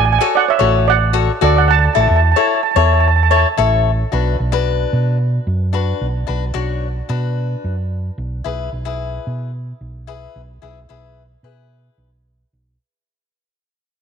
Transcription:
0.00 0.17 A1 loud
0.05 0.11 G#5 medium
0.13 0.18 G#5 medium
0.19 0.45 F#4 medium
0.19 0.45 A4 medium
0.19 0.45 C#5 medium
0.19 0.26 G#5 medium
0.35 0.48 D5 medium
0.35 0.49 F#5 loud
0.48 0.85 C#5 medium
0.48 0.90 E5 loud
0.59 1.28 A1 loud
0.59 0.93 F#4 medium
0.59 0.93 A4 medium
0.59 0.93 C#5 medium
0.88 1.38 D5 medium
0.88 1.44 F#5 loud
1.13 1.31 F#4 medium
1.13 1.31 A4 medium
1.13 1.31 C#5 medium
1.41 1.87 D2 loud
1.41 1.74 F#4 medium
1.41 1.74 A4 medium
1.41 1.55 A4 medium
1.41 1.74 D5 medium
1.41 1.55 D5 medium
1.56 1.68 D5 medium
1.56 1.67 F#5 medium
1.68 1.75 F#5 medium
1.68 1.77 A5 loud
1.79 1.84 A5 medium
1.85 1.91 A5 medium
1.93 2.08 A1 loud
1.93 2.20 E4 medium
1.93 2.20 A4 medium
1.93 2.20 C#5 medium
1.93 1.99 A5 medium
2.01 2.07 A5 medium
2.08 2.32 E2 medium
2.08 2.14 A5 medium
2.16 2.22 A5 medium
2.24 2.30 A5 soft
2.32 2.37 A5 medium
2.36 2.60 E4 medium
2.36 2.61 A4 medium
2.36 2.60 C#5 medium
2.40 2.45 A5 medium
2.48 2.52 A5 medium
2.55 2.60 A5 medium
2.63 2.68 A5 medium
2.71 2.76 A5 medium
2.76 3.43 E2 medium
2.76 3.09 E4 medium
2.76 3.09 A4 medium
2.76 3.09 C#5 medium
2.76 2.83 A5 medium
2.86 2.91 A5 medium
2.93 2.98 A5 medium
3.00 3.05 A5 medium
3.08 3.13 A5 medium
3.16 3.21 A5 medium
3.23 3.28 A5 medium
3.30 3.47 E4 medium
3.30 3.47 A4 medium
3.30 3.47 C#5 medium
3.30 3.35 A5 medium
3.36 3.42 A5 medium
3.57 4.03 A1 loud
3.57 3.90 E4 medium
3.57 3.90 A4 medium
3.57 3.90 C#5 medium
4.12 4.35 B1 loud
4.12 4.36 D4 medium
4.12 4.36 F#4 medium
4.12 4.36 B4 medium
4.40 4.84 B1 medium
4.52 5.17 D4 medium
4.52 5.17 F#4 medium
4.52 5.17 B4 medium
4.93 5.38 B2 medium
5.47 5.92 F#2 medium
5.73 6.06 D4 medium
5.73 6.06 F#4 medium
5.73 6.06 B4 medium
6.01 6.24 B1 medium
6.27 6.51 B1 medium
6.27 6.44 D4 medium
6.27 6.44 F#4 medium
6.27 6.44 B4 medium
6.54 7.00 B1 medium
6.54 6.87 D4 medium
6.54 6.87 F#4 medium
6.54 6.87 C#5 medium
7.09 7.54 B2 medium
7.09 7.75 D4 medium
7.09 7.75 F#4 medium
7.09 7.75 B4 medium
7.64 8.09 F#2 medium
8.18 8.40 B1 medium
8.44 8.68 B1 medium
8.44 8.69 E4 medium
8.44 8.69 G#4 medium
8.44 8.69 B4 medium
8.72 9.17 B1 medium
8.85 9.50 E4 medium
8.85 9.51 G#4 medium
8.85 9.50 B4 medium
9.27 9.72 B2 medium
9.81 10.26 B1 medium
10.07 10.40 E4 medium
10.07 10.40 G#4 medium
10.07 10.41 B4 medium
10.36 10.58 B1 medium
10.62 10.85 B1 medium
10.62 10.79 E4 medium
10.62 10.79 G#4 medium
10.62 10.79 B4 medium
10.89 11.35 B1 medium
10.89 11.22 E4 medium
10.89 11.22 G#4 soft
10.89 11.22 B4 medium
11.43 11.88 B2 medium
11.43 12.09 E4 medium
11.43 12.09 G#4 medium
11.43 12.09 B4 medium
11.98 12.43 B1 medium
12.53 12.75 B1 medium

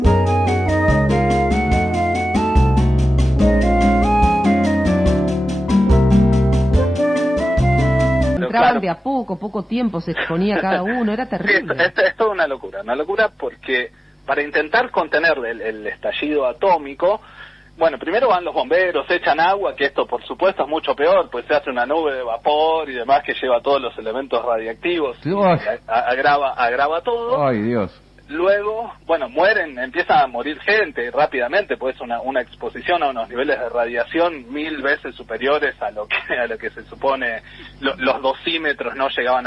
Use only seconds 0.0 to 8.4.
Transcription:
0.02 0.84 F#2 loud
0.02 0.86 F#3 medium
0.02 0.43 D#4 medium
0.02 1.67 G#4 soft
0.02 0.43 G#4 medium
0.02 0.23 A#4 medium
0.02 1.68 A#4 soft
0.02 0.25 A#5 loud
0.02 kick medium
0.02 snare soft
0.06 0.44 A#4 medium
0.06 1.69 D#5 soft
0.06 1.70 G#5 medium
0.24 0.47 G#4 medium
0.24 0.49 G#5 loud
0.24 snare soft
0.45 1.06 D#4 medium
0.45 0.67 F#4 medium
0.45 1.06 G#4 medium
0.45 1.06 A#4 medium
0.45 0.70 F#5 medium
0.45 cross-stick medium
0.45 snare soft
0.66 1.08 D#4 medium
0.66 1.10 D#5 loud
0.66 kick soft
0.66 snare soft
0.88 1.72 C#2 loud
0.88 1.70 C#3 medium
0.88 kick medium
0.88 snare soft
1.08 1.47 D#4 medium
1.08 1.52 F4 medium
1.08 1.47 G#4 medium
1.08 1.48 A#4 medium
1.08 1.54 F5 medium
1.08 snare soft
1.30 cross-stick medium
1.30 snare soft
1.50 2.31 A3 medium
1.50 2.31 D#4 medium
1.50 1.94 F#4 medium
1.50 1.97 F#5 loud
1.50 kick soft
1.50 snare soft
1.71 2.51 F2 loud
1.71 2.53 F3 medium
1.71 3.35 A4 soft
1.71 3.36 D#5 soft
1.71 kick medium
1.71 cross-stick medium
1.71 snare soft
1.75 3.37 F#5 medium
1.92 2.15 F4 medium
1.92 2.17 F5 loud
1.92 snare soft
2.13 2.35 F#4 medium
2.13 2.38 F#5 medium
2.13 snare soft
2.34 2.73 A3 medium
2.34 2.73 D#4 medium
2.34 2.73 F#4 medium
2.34 2.76 A4 medium
2.34 2.77 A5 medium
2.34 kick soft
2.34 cross-stick medium
2.34 snare soft
2.55 3.39 C2 loud
2.55 3.37 C3 medium
2.55 kick medium
2.55 snare soft
2.76 3.36 A3 medium
2.76 3.36 D#4 medium
2.76 3.36 F#4 medium
2.76 snare soft
2.98 snare soft
3.18 kick soft
3.18 cross-stick medium
3.18 snare soft
3.36 4.19 A#1 loud
3.36 4.21 A#2 medium
3.36 3.77 G#3 medium
3.36 5.02 C#4 medium
3.36 3.78 C#4 medium
3.36 3.63 D#4 medium
3.36 3.78 D#4 medium
3.36 5.02 G#4 soft
3.36 5.04 C5 soft
3.36 kick medium
3.36 snare soft
3.42 5.04 D#5 medium
3.42 3.65 D#5 medium
3.60 4.04 F4 medium
3.60 4.06 F5 loud
3.60 snare soft
3.80 4.40 G#3 medium
3.80 4.40 C#4 medium
3.80 4.41 D#4 medium
3.80 cross-stick medium
3.80 snare soft
4.02 4.46 G#4 loud
4.02 4.47 G#5 loud
4.02 kick soft
4.02 snare soft
4.22 5.06 F2 medium
4.22 5.04 F3 medium
4.22 kick medium
4.22 snare soft
4.43 4.82 G#3 medium
4.43 4.82 C#4 medium
4.43 4.83 D#4 medium
4.43 4.67 F4 medium
4.43 4.68 F5 medium
4.43 snare soft
4.64 4.87 D#4 medium
4.64 4.89 D#5 medium
4.64 cross-stick medium
4.64 snare soft
4.85 5.65 F#3 medium
4.85 5.66 C4 medium
4.85 5.27 D4 medium
4.85 5.66 E4 medium
4.85 5.28 D5 medium
4.85 kick soft
4.85 snare soft
5.03 5.86 D2 loud
5.03 5.88 D3 medium
5.03 5.86 D4 medium
5.03 5.88 F#4 soft
5.03 kick medium
5.03 cross-stick medium
5.03 snare soft
5.07 5.89 C5 soft
5.07 5.90 E5 medium
5.27 snare soft
5.48 snare soft
5.68 6.08 G3 medium
5.68 6.08 A#3 medium
5.68 6.08 E4 medium
5.68 5.88 B5 medium
5.68 kick soft
5.68 cross-stick medium
5.68 snare soft
5.87 6.70 C2 loud
5.87 6.71 C3 medium
5.87 6.70 C4 medium
5.87 6.71 G4 medium
5.87 6.72 A#4 medium
5.87 6.09 A#5 medium
5.87 kick medium
5.87 snare soft
5.93 6.31 E5 medium
6.10 6.70 G3 medium
6.10 6.70 A#3 medium
6.10 6.71 E4 medium
6.10 6.30 G5 medium
6.10 snare soft
6.32 6.71 E5 medium
6.32 snare soft
6.52 kick soft
6.52 cross-stick medium
6.52 snare soft
6.71 6.93 F2 medium
6.71 7.55 F3 medium
6.71 8.37 C4 soft
6.71 7.33 C4 medium
6.71 8.37 D4 soft
6.71 7.33 D4 medium
6.71 7.33 A4 medium
6.71 8.37 A4 soft
6.71 kick medium
6.71 snare soft
6.75 6.81 C4 medium
6.75 6.84 C5 medium
6.75 8.37 D5 medium
6.94 7.40 D4 medium
6.94 snare soft
6.98 7.41 D5 medium
7.16 cross-stick medium
7.16 snare soft
7.36 7.75 C4 medium
7.36 7.75 D4 medium
7.36 7.58 E4 medium
7.36 7.75 A4 medium
7.36 7.59 E5 medium
7.36 kick soft
7.36 snare soft
7.57 8.37 C2 medium
7.57 8.37 C3 medium
7.57 7.80 F4 medium
7.57 kick medium
7.57 snare soft
7.61 7.83 F5 loud
7.78 8.37 C4 medium
7.78 8.37 D4 medium
7.78 8.22 E4 medium
7.78 8.37 A4 medium
7.78 8.25 E5 loud
7.78 snare soft
7.99 cross-stick medium
7.99 snare soft
8.20 8.37 D4 medium
8.20 8.37 D5 medium
8.20 kick soft
8.20 snare soft

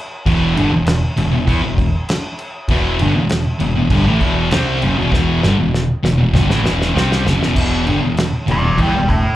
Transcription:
0.26 0.55 E1 loud
0.26 0.55 E2 medium
0.26 0.56 B2 loud
0.26 0.56 E3 loud
0.26 kick loud
0.26 crash loud
0.55 0.71 G1 medium
0.55 0.70 G2 medium
0.55 0.71 D3 loud
0.55 crash medium
0.72 1.01 E1 medium
0.72 0.96 E2 medium
0.72 0.96 B2 medium
0.86 snare loud
0.86 crash medium
1.17 1.32 E1 medium
1.17 1.31 E2 medium
1.17 1.30 B2 medium
1.17 crash medium
1.32 1.47 E1 medium
1.32 1.48 E2 medium
1.32 1.47 B2 medium
1.47 1.62 E2 loud
1.47 1.62 E3 medium
1.47 1.62 B3 loud
1.47 kick medium
1.47 crash medium
1.63 1.93 E1 medium
1.63 1.87 E2 medium
1.63 1.88 B2 medium
1.78 kick medium
1.78 crash medium
2.09 snare loud
2.09 crash medium
2.39 crash medium
2.68 2.97 E1 loud
2.68 2.99 E2 loud
2.68 3.00 B2 loud
2.68 3.00 E3 loud
2.68 kick loud
2.68 crash medium
2.99 3.15 G1 loud
2.99 3.14 G2 loud
2.99 3.15 D3 loud
2.99 crash medium
3.15 3.44 E1 medium
3.15 3.40 E2 medium
3.15 3.40 B2 medium
3.29 snare loud
3.29 crash medium
3.60 3.75 E1 medium
3.60 3.75 E2 medium
3.60 3.75 B2 medium
3.60 crash medium
3.76 3.90 E1 medium
3.76 3.90 E2 medium
3.76 3.91 B2 medium
3.90 4.05 G1 loud
3.90 4.05 G2 medium
3.90 4.06 D3 loud
3.90 kick medium
3.90 crash medium
4.06 4.21 A1 loud
4.06 4.21 A2 medium
4.06 4.21 E3 loud
4.21 4.50 E1 medium
4.21 4.51 E2 medium
4.21 4.50 B2 medium
4.21 4.51 E3 medium
4.21 kick medium
4.21 crash medium
4.50 4.81 C2 loud
4.50 4.81 C3 loud
4.50 4.81 G3 loud
4.50 4.82 C4 loud
4.50 snare loud
4.50 crash medium
4.81 4.97 F#1 medium
4.81 4.96 F#2 loud
4.81 4.97 C#3 loud
4.81 crash medium
4.97 5.11 E1 medium
4.97 5.11 E2 loud
4.97 5.12 B2 loud
5.12 5.41 E1 loud
5.12 5.42 E2 loud
5.12 5.43 B2 loud
5.12 5.43 E3 loud
5.12 kick loud
5.12 snare medium
5.42 5.57 G1 medium
5.42 5.57 G2 loud
5.42 5.58 D3 loud
5.42 snare medium
5.58 5.87 E1 medium
5.58 5.83 E2 medium
5.58 5.83 B2 medium
5.74 snare medium
6.03 6.18 E1 medium
6.03 6.17 E2 medium
6.03 6.18 B2 medium
6.03 snare medium
6.18 6.33 E1 medium
6.18 6.33 E2 medium
6.18 6.34 B2 medium
6.33 6.49 G1 loud
6.33 6.48 G2 medium
6.33 6.48 D3 loud
6.33 kick medium
6.33 snare loud
6.48 6.64 A1 loud
6.48 6.63 A2 medium
6.48 6.63 E3 medium
6.48 snare medium
6.62 6.93 E1 medium
6.62 6.93 E2 medium
6.62 6.93 B2 medium
6.62 6.94 E3 loud
6.62 snare medium
6.82 snare medium
6.94 7.24 C2 medium
6.94 7.24 C3 loud
6.94 7.25 G3 medium
6.94 7.25 C4 loud
6.94 snare loud
7.12 snare medium
7.25 7.40 F#1 loud
7.25 7.39 F#2 medium
7.25 7.40 C#3 medium
7.25 snare medium
7.40 7.55 E1 loud
7.40 7.54 E2 medium
7.40 7.55 B2 loud
7.40 snare medium
7.55 7.84 E1 loud
7.55 7.85 E2 medium
7.55 7.86 B2 loud
7.55 7.86 E3 loud
7.55 kick loud
7.55 crash loud
7.55 crash medium
7.86 8.01 G1 medium
7.86 8.01 G2 medium
7.86 8.01 D3 medium
7.86 crash medium
8.01 8.31 E1 medium
8.01 8.26 E2 medium
8.01 8.26 B2 medium
8.17 snare loud
8.17 crash medium
8.47 8.62 E1 medium
8.47 8.62 E2 medium
8.47 8.62 B2 medium
8.47 crash medium
8.51 8.80 B4 medium
8.51 8.80 D5 medium
8.63 8.77 E1 medium
8.63 8.78 E2 medium
8.63 8.78 B2 medium
8.78 8.92 E2 medium
8.78 8.93 E3 medium
8.78 8.94 B3 loud
8.78 9.08 D4 medium
8.78 9.10 B4 medium
8.78 kick medium
8.78 crash medium
8.95 9.23 E1 medium
8.95 9.19 E2 medium
8.95 9.19 B2 medium
9.09 9.35 E4 medium
9.09 9.35 A4 medium
9.09 kick medium
9.09 crash medium

